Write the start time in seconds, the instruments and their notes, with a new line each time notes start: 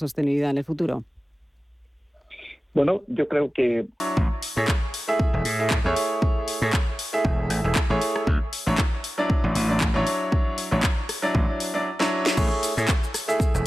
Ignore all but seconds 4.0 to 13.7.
Already playing: grand piano F#3 D4 E4 C#5
4.17 slap bass A1, kick
4.42 open hi-hat
4.56 slap bass A2, grand piano A3 E4 G#4 C#5
4.68 kick, clap
4.94 open hi-hat
5.08 grand piano A3 E4 G#4 E5
5.19 muted slap bass stroke, kick
5.33 slap bass E1
5.45 slap bass A2, open hi-hat
5.59 grand piano A3 E4 G#4 E5
5.70 kick, clap
5.84 slap bass E2, grand piano A3 E4 G#4 C#5
5.96 open hi-hat
6.22 kick
6.48 open hi-hat
6.61 slap bass A2, grand piano A3 E4 G#4 C#5
6.73 kick, clap
6.99 open hi-hat
7.13 grand piano A3 E4 G#4 E5
7.24 slap bass E1, kick
7.50 slap bass A1, open hi-hat
7.64 slap bass E1, grand piano A3 E4 G#4 E5
7.75 kick, clap
7.90 slap bass A1, grand piano A3 E4 G#4 C#5
8.01 open hi-hat
8.16 cross-stick
8.27 slap bass D2, kick
8.53 open hi-hat
8.67 slap bass A1, grand piano F#3 D4 E4 C#5
8.78 kick, clap
9.04 open hi-hat
9.18 grand piano F#3 D4 E4 D5
9.30 muted slap bass stroke, kick
9.44 slap bass A1
9.55 slap bass A1, open hi-hat
9.69 grand piano F#3 D4 E4 D5
9.81 kick, clap
9.94 slap bass A1, grand piano F#3 D4 E4 C#5
10.07 open hi-hat
10.32 kick
10.58 open hi-hat
10.71 slap bass A1, grand piano F#3 D4 E4 C#5
10.83 kick, clap
11.09 cross-stick, open hi-hat
11.22 grand piano F#3 D4 E4 D5
11.35 slap bass A1, kick
11.60 open hi-hat
11.74 grand piano F#3 D4 E4 D5
12.00 grand piano F#3 D4 E4 C#5, snare
12.26 snare
12.37 slap bass A1, grand piano A3 E4 G#4 C#5, kick, crash, shaker
12.63 open hi-hat, shaker
12.77 slap bass A2, grand piano A3 E4 G#4 C#5, shaker
12.88 kick, clap, shaker
13.04 shaker
13.14 cross-stick, open hi-hat, shaker
13.28 grand piano A3 E4 G#4 E5, shaker
13.40 muted slap bass stroke, kick, shaker
13.54 slap bass E1, shaker